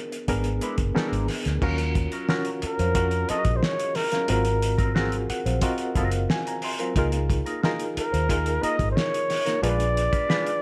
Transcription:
Already playing: B3 D4 F#4 G#4 A#4
0.12 muted clean electric guitar stroke, closed hi-hat
0.28 G#1 B3 D4 G#4 A#4, kick, closed hi-hat
0.44 muted clean electric guitar stroke, closed hi-hat
0.61 G#3 D4 E4 B4, closed hi-hat
0.78 F#1, muted clean electric guitar stroke, kick, closed hi-hat
0.94 G3 B3 C#4 D4 D#4 G#4 A4 A#4, muted fingered electric bass stroke, snare
1.08 G#3 D4 E4 A#4
1.12 G#1, closed hi-hat
1.28 snare, open hi-hat
1.45 D2, muted clean electric guitar stroke, snare, closed hi-hat
1.62 D#2 F#3 C#4 F4 F#4 A#4 C#5, kick, crash
1.78 muted clean electric guitar stroke, closed hi-hat
1.95 muted clean electric guitar stroke, kick, closed hi-hat
2.12 F#3 C#4 F4 A#4, closed hi-hat
2.28 F#3 C#4 F4 F#4 A#4, snare
2.45 closed hi-hat
2.62 A#4, muted clean electric guitar stroke, muted fingered electric bass stroke, closed hi-hat
2.79 F2 F#3 C#4 F4 C5, closed hi-hat
2.95 C#4 F4 F#4 A#4, kick, closed hi-hat
3.11 muted clean electric guitar stroke, closed hi-hat
3.28 F#3 C#4 F4 G#4 A#4 D#5, muted fingered electric bass stroke, closed hi-hat
3.45 A#1, kick, closed hi-hat
3.50 D#5
3.56 C5
3.63 C#5, muted clean electric guitar stroke, snare
3.72 F5
3.79 muted clean electric guitar stroke, closed hi-hat
3.95 A#4, snare, open hi-hat
4.12 F#3 C#4 F4 A#4, snare, closed hi-hat
4.28 G#1 F#3 C4 F4 F#4 A#4, closed hi-hat
4.45 muted clean electric guitar stroke, closed hi-hat
4.62 muted clean electric guitar stroke, closed hi-hat
4.78 F#3 C4 F4 A#4, kick, closed hi-hat
4.94 F#3 C4 F4 F#4 G#4 A#4, snare
5.12 closed hi-hat
5.29 F#5, muted clean electric guitar stroke, muted fingered electric bass stroke, closed hi-hat
5.46 A#1 F#3 C4 F4 C5, closed hi-hat
5.61 C4 F4 F#4 A#4 D#5, kick, closed hi-hat
5.78 F#5, muted clean electric guitar stroke, closed hi-hat
5.95 F#1 F#3 C4 F4 A#4 F5, kick, closed hi-hat
6.11 muted clean electric guitar stroke, closed hi-hat
6.29 G#5, muted clean electric guitar stroke, snare
6.46 A#5, muted clean electric guitar stroke, closed hi-hat
6.62 C6, open hi-hat
6.79 F#3 C4 F4 A#4, closed hi-hat
6.96 C#2 A#3 D#4 F4 G#4 A#4, kick, closed hi-hat
7.12 muted clean electric guitar stroke, closed hi-hat
7.29 muted clean electric guitar stroke, kick, closed hi-hat
7.46 A#3 D#4 F4 A#4, closed hi-hat
7.63 A#3 D#4 F4 G#4 A#4, snare
7.80 closed hi-hat
7.96 A#4, muted clean electric guitar stroke, muted fingered electric bass stroke, closed hi-hat
8.12 D#2 A#3 D#4 F4 C5, closed hi-hat
8.29 D#4 F4 G#4 A#4, kick, closed hi-hat
8.46 muted clean electric guitar stroke, closed hi-hat
8.62 A#3 D#4 F4 A#4 D#5, muted fingered electric bass stroke, closed hi-hat
8.79 G#1, kick, closed hi-hat
8.91 C5
8.95 C#5, muted clean electric guitar stroke, snare
9.12 muted clean electric guitar stroke, closed hi-hat
9.30 snare, open hi-hat
9.46 A#3 D#4 F4 A#4, snare, closed hi-hat
9.62 A#1 G#3 D4 F4 G#4 A#4 B4 D5, closed hi-hat
9.70 B4
9.79 muted clean electric guitar stroke, closed hi-hat
9.96 muted clean electric guitar stroke, closed hi-hat
10.12 G#3 D4 F4 B4, kick, closed hi-hat
10.29 G#3 D4 F4 G#4 B4, snare
10.47 closed hi-hat

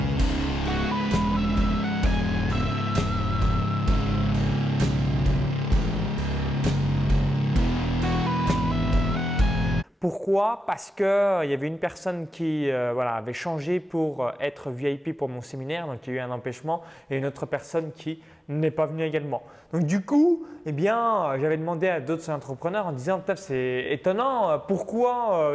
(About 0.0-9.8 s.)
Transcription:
Already playing: C#2 C#3 C#4
0.17 C#1 C#2 G#2 C#3, kick, crash
0.65 F#4, crash
0.91 B4
1.11 E1, snare, crash
1.36 E5
1.57 kick, crash
1.84 F#5
2.03 E1 G#5, kick, crash
2.50 E5, crash
2.95 E1, snare, crash
3.42 kick, crash
3.87 G#1 C#2 G#2 C#3, kick, crash
4.34 crash
4.80 B1, snare, crash
5.26 kick, crash
5.71 A1, kick, crash
6.17 C#2, crash
6.63 F#1, snare, crash
7.10 kick, crash
7.55 E1 E2 B2 E3, kick, crash
8.02 F#4, crash
8.27 B4
8.46 G#1, snare, crash
8.72 E5
8.93 kick, crash
9.17 F#5
9.39 G#1 G#5, kick, crash

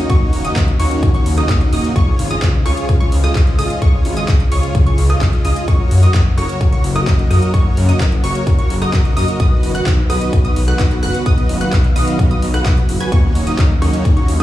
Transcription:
Already playing: C#3 A#3 D#4 F#4
0.10 D#2 A#3 C#4 D#4 F#4 C#5 C#6, kick, closed hi-hat
0.33 D#1, open hi-hat
0.45 A#3 C#4 D#4 F#4 D#5 D#6, closed hi-hat
0.56 D#2, kick, clap, closed hi-hat
0.68 closed hi-hat
0.79 D#2 A#3 C#4 D#4 F#4 C#5 C#6, open hi-hat
0.91 closed hi-hat
1.03 D#2, kick, closed hi-hat
1.14 A#3 C#4 D#4 F#4 C#5 C#6, closed hi-hat
1.26 D#2, open hi-hat
1.38 A#3 C#4 D#4 F#4 D#5 D#6, cross-stick, closed hi-hat
1.49 D#2, kick, clap, closed hi-hat
1.61 closed hi-hat
1.73 D#1 A#3 C#4 D#4 F#4 D#5 D#6, open hi-hat
1.84 closed hi-hat
1.96 C#2 F3 G#3 F4 G#4 C#5 C#6, kick, closed hi-hat
2.19 G#1, open hi-hat
2.31 F4 G#4 D#5 D#6, closed hi-hat
2.42 C#2, kick, clap, closed hi-hat
2.66 C#2 F4 G#4 C#5 C#6, cross-stick, open hi-hat
2.77 closed hi-hat
2.89 C#2, kick, closed hi-hat
3.00 F4 G#4 C#5 C#6, closed hi-hat
3.12 C#2, open hi-hat
3.24 F4 G#4 D#5 D#6, cross-stick, closed hi-hat
3.35 C#2, kick, clap, closed hi-hat
3.47 closed hi-hat
3.59 G#1 F4 G#4 D#5 D#6, cross-stick, open hi-hat
3.70 closed hi-hat
3.82 C#2 F4 G#4 C#5 C#6, kick, closed hi-hat
4.05 G#1, open hi-hat
4.17 F4 G#4 D#5 D#6, closed hi-hat
4.28 C#2, kick, clap, closed hi-hat
4.40 closed hi-hat
4.52 C#2 F4 G#4 C#5 C#6, open hi-hat
4.63 closed hi-hat
4.75 C#2, kick, closed hi-hat
4.86 F4 G#4 C#5 C#6, closed hi-hat
4.98 C#2, open hi-hat
5.10 F4 G#4 D#5 D#6, cross-stick, closed hi-hat
5.21 C#2, kick, clap, closed hi-hat
5.33 closed hi-hat
5.45 C#2 F4 G#4 D#5 D#6, open hi-hat
5.56 closed hi-hat
5.68 F#1 C#3 F#3 A#3 F#4 A#4 C#5 C#6, kick, closed hi-hat
5.91 F#2, open hi-hat
6.03 F#4 A#4 D#5 D#6, closed hi-hat
6.14 F#1, kick, clap, closed hi-hat
6.37 F#1 F#4 A#4 C#5 C#6, cross-stick, open hi-hat
6.49 closed hi-hat
6.61 F#1, kick, closed hi-hat
6.72 F#4 A#4 C#5 C#6, closed hi-hat
6.84 F#1, open hi-hat
6.96 F#4 A#4 D#5 D#6, cross-stick, closed hi-hat
7.07 F#1, kick, clap, closed hi-hat
7.19 closed hi-hat
7.30 F#2 F#4 A#4 D#5 D#6, cross-stick, open hi-hat
7.42 closed hi-hat
7.54 F#1 F#4 A#4 C#5 C#6, kick, closed hi-hat
7.77 F#2, open hi-hat
7.89 F#4 A#4 D#5 D#6, closed hi-hat
8.00 F#1, kick, clap, closed hi-hat
8.12 closed hi-hat
8.24 F#1 F#4 A#4 C#5 C#6, open hi-hat
8.35 closed hi-hat
8.47 F#1, kick, closed hi-hat
8.58 F#4 A#4 C#5 C#6, closed hi-hat
8.70 F#1, open hi-hat
8.82 F#4 A#4 D#5 D#6, cross-stick, closed hi-hat
8.93 F#1, kick, clap, closed hi-hat
9.05 closed hi-hat
9.17 F#2 F#4 A#4 D#5 D#6, open hi-hat
9.28 closed hi-hat
9.40 B1 D#3 F#3 B3 F#4 B4 D#5 D#6, kick, closed hi-hat
9.63 F#1, open hi-hat
9.75 F#4 B4 F#5 F#6, closed hi-hat
9.86 B1, kick, clap, closed hi-hat
10.10 B1 F#4 B4 D#5 D#6, cross-stick, open hi-hat
10.21 closed hi-hat
10.33 B1, kick, closed hi-hat
10.45 F#4 B4 D#5 D#6, closed hi-hat
10.56 B1, open hi-hat
10.68 F#4 B4 F#5 F#6, cross-stick, closed hi-hat
10.79 B1, kick, clap, closed hi-hat
10.91 closed hi-hat
11.03 F#1 F#4 B4 F#5 F#6, cross-stick, open hi-hat
11.14 closed hi-hat
11.26 B1 F#4 B4 D#5 F5 D#6, kick, closed hi-hat
11.38 closed hi-hat
11.49 F#1, open hi-hat
11.61 F#4 B4 F#5 F#6, closed hi-hat
11.73 B1, kick, clap, closed hi-hat
11.84 closed hi-hat
11.96 B1 F#4 B4 D#5 D#6, open hi-hat
12.08 closed hi-hat
12.19 B1, kick, closed hi-hat
12.31 F#4 B4 D#5 D#6, closed hi-hat
12.42 B1, open hi-hat
12.54 F#4 B4 F#5 F#6, cross-stick, closed hi-hat
12.66 B1, kick, clap, closed hi-hat
12.77 closed hi-hat
12.89 F#1, open hi-hat
13.00 F#4 B4 G#5 G#6, closed hi-hat
13.12 D#2 C#3 A#3 C#4 D#4 F#4 C#5 C#6, kick, closed hi-hat
13.35 D#1, open hi-hat
13.47 A#3 C#4 D#4 F#4 D#5 D#6, closed hi-hat
13.59 D#2, kick, clap, closed hi-hat
13.82 D#2 A#3 C#4 D#4 F#4 C#5 C#6, cross-stick, open hi-hat
13.94 closed hi-hat
14.05 D#2, kick, closed hi-hat
14.17 A#3 C#4 D#4 F#4 C#5 C#6, closed hi-hat
14.28 D#2, open hi-hat

